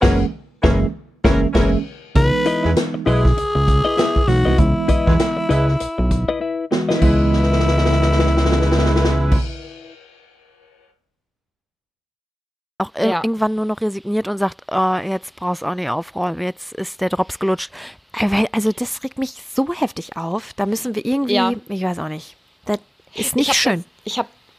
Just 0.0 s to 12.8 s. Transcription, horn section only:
0.01 0.18 E3 loud
0.01 0.18 C#4 loud
0.01 0.18 A#4 loud
0.62 0.79 E3 loud
0.62 0.79 C#4 loud
0.62 0.79 A#4 loud
1.24 1.41 E3 loud
1.24 1.41 C#4 loud
1.24 1.41 A#4 loud
1.53 1.70 E3 medium
1.53 1.70 C#4 loud
1.53 1.70 A#4 loud
2.63 2.72 G#3 medium
2.63 2.71 E4 medium
2.63 2.72 B4 medium
3.07 3.26 G#3 medium
3.07 3.26 E4 loud
3.07 3.26 B4 loud
5.07 5.15 G#3 medium
5.07 5.15 E4 medium
5.07 5.15 B4 loud
5.50 5.69 G#3 medium
5.50 5.69 E4 loud
5.50 5.69 B4 loud
7.02 9.38 G#3 medium
7.02 9.38 E4 loud
7.02 9.38 B4 loud

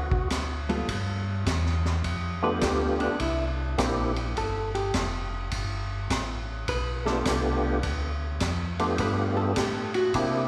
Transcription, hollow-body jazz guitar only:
0.69 0.87 G3 medium
0.69 0.87 B3 medium
0.69 0.87 F4 medium
0.69 0.87 A4 medium
2.44 2.62 B4 medium
2.63 3.00 G4 medium
3.01 3.20 D4 medium
3.21 3.44 E4 medium
4.38 4.74 A4 medium
4.75 4.93 G4 medium
6.69 7.06 B4 medium
7.06 7.18 A4 medium
9.00 9.36 B4 medium
9.37 9.56 A4 medium
9.58 9.94 G4 medium
9.95 10.14 F#4 medium
10.15 10.47 E4 medium

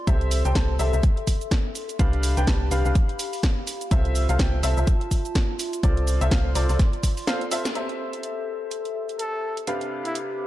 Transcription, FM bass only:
0.07 0.42 C2 loud
0.45 0.53 C2 medium
0.79 0.90 C2 medium
0.93 1.00 C2 medium
1.99 2.34 C2 medium
2.37 2.45 C2 medium
2.71 2.82 C2 medium
2.85 2.92 C2 loud
3.91 4.26 C2 medium
4.29 4.37 C2 medium
4.63 4.74 C2 medium
4.77 4.84 C2 loud
5.83 6.18 C2 loud
6.21 6.29 C2 loud
6.55 6.66 C2 loud
6.69 6.76 C2 loud

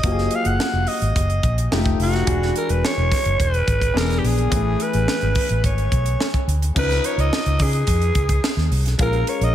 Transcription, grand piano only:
0.03 1.69 F3 medium
0.03 1.68 F#3 medium
0.03 1.68 A#3 medium
0.03 0.11 G4 medium
0.12 1.72 G#4 medium
1.71 2.27 F3 medium
1.71 1.78 G#3 medium
1.71 2.28 D#4 medium
1.71 2.28 G4 medium
1.78 2.31 A3 medium
2.26 3.91 E3 medium
2.26 3.92 G#3 medium
2.26 3.92 D4 medium
2.26 3.92 F#4 medium
3.94 4.49 E3 medium
3.94 4.51 B3 medium
3.94 4.51 D4 medium
3.94 4.51 G#4 medium
4.50 6.71 E3 medium
4.50 6.71 A3 medium
4.50 6.72 C#4 medium
4.50 6.72 G#4 medium
6.75 8.95 F3 medium
6.75 8.95 C#4 medium
6.75 8.96 D#4 medium
6.75 8.96 B4 medium
8.98 9.54 G#3 medium
8.98 9.54 C#4 medium
8.98 9.54 F4 medium
8.98 9.06 G#4 medium
9.07 9.54 A#4 medium

